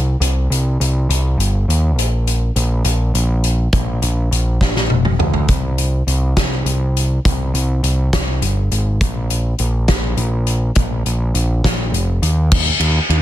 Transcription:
0.00 0.15 C2 medium
0.20 0.47 C2 medium
0.20 closed hi-hat medium
0.50 0.77 C2 medium
0.50 closed hi-hat medium
0.80 1.06 C2 medium
0.80 closed hi-hat medium
1.09 1.36 C2 medium
1.09 closed hi-hat medium
1.38 1.64 G1 medium
1.38 closed hi-hat medium
1.68 1.97 D#2 medium
1.68 closed hi-hat medium
1.97 2.50 A#1 medium
1.97 closed hi-hat medium
2.27 closed hi-hat medium
2.56 2.82 A#1 medium
2.56 closed hi-hat medium
2.84 3.11 A#1 medium
2.84 closed hi-hat medium
3.14 3.67 A#1 medium
3.14 closed hi-hat medium
3.44 closed hi-hat medium
3.73 4.00 A#1 medium
3.73 kick loud
3.73 closed hi-hat medium
4.02 4.29 A#1 medium
4.02 closed hi-hat medium
4.31 4.58 A#1 medium
4.31 closed hi-hat medium
4.61 4.87 A#1 medium
4.61 kick medium
4.61 snare soft
4.76 snare soft
4.90 5.17 F1 medium
4.90 high tom medium
5.05 mid tom medium
5.19 5.46 D2 medium
5.19 mid tom medium
5.34 floor tom medium
5.48 6.02 C2 medium
5.48 kick loud
5.48 closed hi-hat medium
5.78 closed hi-hat medium
6.07 6.34 C2 medium
6.07 closed hi-hat soft
6.37 6.63 C2 medium
6.37 kick medium
6.37 snare medium
6.37 closed hi-hat medium
6.65 7.18 C2 medium
6.65 closed hi-hat medium
6.97 closed hi-hat medium
7.25 7.51 C2 medium
7.25 kick medium
7.25 closed hi-hat medium
7.54 7.80 C2 medium
7.54 closed hi-hat medium
7.83 8.10 C2 medium
7.83 closed hi-hat medium
8.13 8.40 C2 medium
8.13 kick medium
8.13 snare loud
8.13 closed hi-hat medium
8.41 8.68 G1 medium
8.41 closed hi-hat medium
8.71 8.98 G#1 medium
8.71 closed hi-hat medium
9.01 9.53 A#1 medium
9.01 kick loud
9.01 closed hi-hat medium
9.30 closed hi-hat medium
9.59 9.86 A#1 medium
9.59 closed hi-hat medium
9.88 10.15 A#1 medium
9.88 kick medium
9.88 snare loud
9.88 closed hi-hat medium
10.17 10.70 A#1 medium
10.17 closed hi-hat medium
10.47 closed hi-hat medium
10.75 11.02 A#1 medium
10.75 kick loud
10.75 closed hi-hat medium
11.05 11.32 A#1 medium
11.05 closed hi-hat medium
11.34 11.61 A#1 medium
11.34 closed hi-hat medium
11.64 11.90 A#1 medium
11.64 kick medium
11.64 snare loud
11.64 closed hi-hat medium
11.92 12.19 F1 medium
11.92 closed hi-hat medium
12.22 12.51 D#2 medium
12.22 closed hi-hat medium
12.52 12.70 D#2 medium
12.52 kick loud
12.52 crash loud
12.80 12.98 D#2 medium
12.80 ride medium
13.09 13.21 D#2 medium
13.09 ride medium

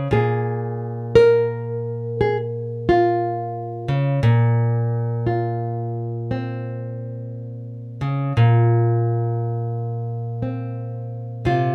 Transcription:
0.00 0.12 G#3 soft
0.00 0.12 C5 medium
0.11 3.89 A#2 medium
0.11 1.15 G#4 medium
1.15 2.18 A#4 loud
2.21 2.37 G#4 medium
2.89 5.25 F4 medium
3.88 4.19 C#3 medium
4.23 8.01 A#2 medium
5.27 11.45 F4 soft
6.31 10.41 C4 medium
8.01 8.32 C#3 medium
8.37 11.74 A#2 medium
10.42 11.74 C4 soft
11.45 11.74 C3 medium
11.45 11.74 F4 medium

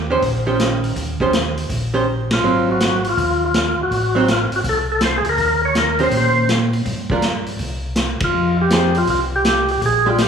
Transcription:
0.00 0.18 D#2 medium
0.11 0.22 D#3 soft
0.11 0.22 C#4 medium
0.11 0.22 G4 medium
0.11 0.22 C5 medium
0.22 0.93 A#1 medium
0.22 kick soft
0.22 open hi-hat soft
0.46 0.93 D#3 soft
0.46 0.94 C#4 soft
0.46 0.94 G4 soft
0.46 0.94 C5 medium
0.60 snare medium
0.60 closed hi-hat soft
0.84 open hi-hat soft
0.96 1.66 D#2 medium
0.96 kick soft
0.96 open hi-hat soft
1.20 1.32 D#3 medium
1.20 1.32 C#4 medium
1.20 1.32 G4 medium
1.20 1.33 C5 medium
1.20 kick soft
1.33 snare medium
1.33 closed hi-hat soft
1.57 open hi-hat soft
1.70 2.40 A#1 medium
1.70 kick soft
1.70 open hi-hat soft
1.94 2.05 D#3 medium
1.94 2.05 C#4 medium
1.94 2.05 G4 soft
1.94 2.06 C5 medium
2.31 2.70 F4 medium
2.31 snare medium
2.31 ride soft
2.42 3.13 G#1 medium
2.42 3.00 F#3 soft
2.42 3.00 C4 soft
2.72 3.07 F#4 medium
2.80 snare medium
2.80 closed hi-hat soft
3.04 open hi-hat soft
3.09 3.45 F4 medium
3.17 3.74 D#2 medium
3.17 kick soft
3.17 open hi-hat soft
3.46 3.81 F4 medium
3.54 snare medium
3.54 closed hi-hat soft
3.78 3.85 D#2 soft
3.83 4.15 F#4 medium
3.91 4.48 A1 medium
3.91 kick soft
3.91 open hi-hat soft
4.15 4.26 F#3 medium
4.15 4.27 C4 medium
4.15 4.27 D#4 medium
4.20 4.25 F#4 medium
4.28 4.41 F4 medium
4.28 snare medium
4.28 closed hi-hat soft
4.50 4.63 G#1 medium
4.50 open hi-hat soft
4.56 4.61 F#4 medium
4.64 5.21 C2 medium
4.64 kick soft
4.64 open hi-hat soft
4.69 4.79 A4 medium
4.92 5.02 A4 medium
5.01 5.18 C5 medium
5.01 snare medium
5.01 closed hi-hat soft
5.18 5.26 G#4 medium
5.25 5.37 D2 medium
5.25 open hi-hat soft
5.29 5.62 A#4 medium
5.38 6.08 D#2 medium
5.38 kick soft
5.38 open hi-hat soft
5.65 5.76 C#5 medium
5.75 6.01 A#4 medium
5.75 snare medium
5.75 closed hi-hat soft
5.99 6.47 D#3 medium
5.99 6.47 C#4 soft
5.99 6.47 G4 medium
5.99 6.47 C5 medium
5.99 open hi-hat soft
6.04 6.14 C5 medium
6.11 6.82 A#2 medium
6.11 kick soft
6.11 open hi-hat soft
6.17 6.49 C5 medium
6.49 snare medium
6.49 closed hi-hat soft
6.73 open hi-hat soft
6.85 7.56 G2 medium
6.85 kick soft
6.85 open hi-hat soft
7.10 7.22 G3 medium
7.10 7.22 D4 medium
7.10 7.22 F4 medium
7.10 7.23 A#4 medium
7.10 kick medium
7.22 snare medium
7.22 closed hi-hat soft
7.46 open hi-hat soft
7.59 8.16 C2 medium
7.59 kick soft
7.59 open hi-hat soft
7.96 snare medium
7.96 closed hi-hat soft
8.20 8.27 C2 soft
8.20 8.57 F4 medium
8.20 kick medium
8.20 ride medium
8.33 9.04 F2 medium
8.61 8.98 G4 medium
8.70 8.93 F3 soft
8.70 8.93 C4 soft
8.70 8.93 D#4 soft
8.70 8.94 G#4 medium
8.70 snare medium
8.70 closed hi-hat soft
8.95 9.08 F4 medium
8.95 open hi-hat soft
9.07 9.78 C2 medium
9.07 9.21 F4 medium
9.07 kick soft
9.07 open hi-hat soft
9.36 9.70 G4 medium
9.45 snare medium
9.45 closed hi-hat soft
9.68 9.82 G4 medium
9.68 open hi-hat soft
9.81 10.27 A#1 medium
9.81 kick soft
9.81 open hi-hat soft
9.86 10.08 G#4 medium
10.06 10.17 G#3 medium
10.06 10.18 D4 medium
10.06 10.21 F4 medium
10.06 10.18 G4 medium
10.18 10.27 G4 medium
10.18 snare medium
10.18 closed hi-hat soft

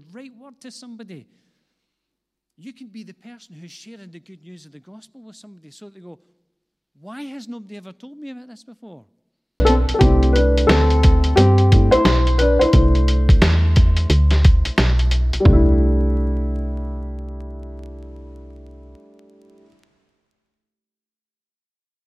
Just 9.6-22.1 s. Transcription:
9.60 9.85 B1 medium
9.65 9.74 C4 medium
9.65 9.72 A4 medium
9.65 closed hi-hat medium
9.88 9.93 B1 soft
9.88 closed hi-hat soft
9.94 10.00 A4 medium
9.99 10.66 C2 loud
9.99 11.70 A3 soft
9.99 10.33 C4 medium
9.99 10.34 D4 soft
9.99 11.71 E4 medium
9.99 10.35 G4 medium
9.99 kick medium
9.99 closed hi-hat medium
10.23 closed hi-hat soft
10.33 10.67 D4 medium
10.33 10.69 B4 medium
10.33 closed hi-hat medium
10.58 closed hi-hat soft
10.67 11.34 D2 medium
10.67 11.34 C4 medium
10.67 11.32 A4 medium
10.67 snare loud
10.67 closed hi-hat medium
10.90 closed hi-hat soft
11.03 kick medium
11.03 closed hi-hat medium
11.24 closed hi-hat soft
11.36 11.90 G2 medium
11.36 11.90 C4 medium
11.36 11.94 G4 medium
11.36 closed hi-hat medium
11.58 closed hi-hat soft
11.71 12.02 A3 soft
11.71 12.02 D4 soft
11.71 11.92 E4 soft
11.71 kick medium
11.71 closed hi-hat medium
11.91 11.98 B1 soft
11.91 12.37 E4 medium
11.91 12.35 C5 medium
11.91 closed hi-hat medium
12.05 12.58 B1 medium
12.05 snare loud
12.05 closed hi-hat medium
12.27 closed hi-hat soft
12.38 12.60 D4 medium
12.38 12.59 B4 medium
12.38 closed hi-hat medium
12.59 12.66 B1 soft
12.59 12.73 E4 medium
12.59 14.73 C5 medium
12.59 closed hi-hat soft
12.73 13.38 C2 loud
12.73 15.42 A3 soft
12.73 15.43 D4 soft
12.73 15.43 E4 medium
12.73 kick medium
12.73 closed hi-hat medium
12.95 closed hi-hat soft
13.08 closed hi-hat medium
13.29 kick medium
13.29 closed hi-hat soft
13.42 14.06 E2 medium
13.42 snare loud
13.42 closed hi-hat medium
13.76 kick medium
13.76 closed hi-hat medium
13.97 closed hi-hat soft
14.10 14.63 D2 medium
14.10 closed hi-hat medium
14.31 snare soft
14.31 closed hi-hat soft
14.45 kick medium
14.45 closed hi-hat medium
14.65 14.71 B1 soft
14.65 closed hi-hat medium
14.78 15.31 B1 medium
14.78 snare loud
14.78 closed hi-hat medium
14.99 closed hi-hat soft
15.11 closed hi-hat medium
15.33 15.39 B1 soft
15.33 closed hi-hat soft
15.40 19.62 G3 medium
15.44 18.95 C2 loud
15.44 19.64 A3 medium
15.44 kick medium
15.44 floor tom medium
15.48 19.66 D4 medium
15.53 19.68 E4 medium

